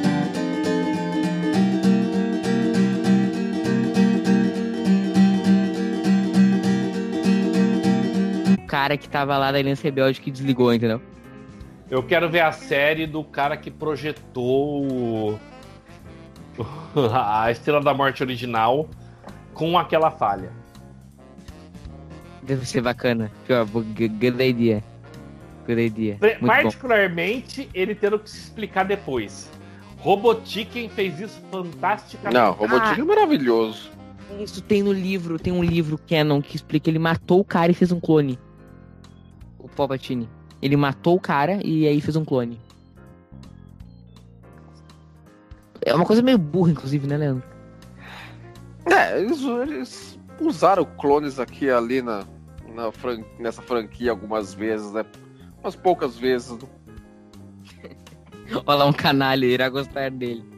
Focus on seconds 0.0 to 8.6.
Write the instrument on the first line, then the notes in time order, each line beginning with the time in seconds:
steel-string acoustic guitar
0.03 G2 D3 F3 B3 D4 G4
0.22 F3 B3 D4 G4
0.34 F3 C4 D#4 A4
0.53 C4 D#4 A4
0.63 F3 C4 D#4 A4
0.83 C4 D#4 A4
0.93 F3 C4 D#4 A4
1.12 C4 D#4 A4
1.23 F3 C4 D#4 A4
1.43 C4 D#4 A4
1.53 C3 G3 A#3 E4 G4
1.72 A#3 E4 G4
1.83 C3 G3 A#3 E4 G4
2.02 A#3 E4 G4
2.12 G3 A#3 E4 G4
2.32 A#3 E4 G4
2.43 C3 G3 A#3 E4 G4
2.62 A#3 E4 G4
2.74 C3 G3 A#3 E4 G4
2.93 A#3 E4 G4
3.04 C3 G3 A#3 E4 G4
3.23 A#3 E4 G4
3.33 G3 A#3 E4 G4
3.53 A#3 E4 G4
3.64 C3 G3 A#3 E4 G4
3.83 A#3 E4 G4
3.94 C3 G3 A#3 E4 G4
4.13 A#3 E4 G4
4.25 C3 G3 A#3 E4 G4
4.43 A#3 E4 G4
4.54 G3 A#3 E4 G4
4.74 A#3 E4 G4
4.85 C3 G3 A#3 E4 G4
5.04 A#3 E4 G4
5.14 C3 G3 A#3 E4 G4
5.34 A#3 E4 G4
5.44 C3 G3 A#3 E4 G4
5.63 A#3 E4 G4
5.74 G3 A#3 E4 G4
5.93 A#3 E4 G4
6.04 C3 G3 A#3 E4 G4
6.23 A#3 E4 G4
6.34 C3 G3 A#3 E4 G4
6.52 A#3 E4 G4
6.63 C3 G3 A#3 E4 G4
6.83 A#3 E4 G4
6.93 G3 A#3 E4 G4
7.12 A#3 E4 G4
7.23 C3 G3 A#3 E4 G4
7.42 A#3 E4 G4
7.53 C3 G3 A#3 E4 G4
7.73 A#3 E4 G4
7.83 C3 G3 A#3 E4 G4
8.03 A#3 E4 G4
8.13 G3 A#3 E4 G4
8.33 A#3 E4 G4
8.45 C3 G3 A#3 E4 G4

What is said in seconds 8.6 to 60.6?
cara que tava lá da Aliança Rebelde que desligou, entendeu? Eu quero ver a série do cara que projetou a Estrela da Morte original com aquela falha. Deve ser bacana. Good idea. Good idea. Pre- Muito bom. Particularmente ele tendo que se explicar depois. Robotiken fez isso fantasticamente. Não, Robotinho é maravilhoso. Isso tem no livro, tem um livro canon que explica que ele matou o cara e fez um clone. O Palpatine. Ele matou o cara e aí fez um clone. É uma coisa meio burra, inclusive, né, Leandro? É, eles, eles usaram clones aqui e ali na, na fran- nessa franquia algumas vezes, né? Umas poucas vezes. né? Olha lá um canalha, irá gostar dele.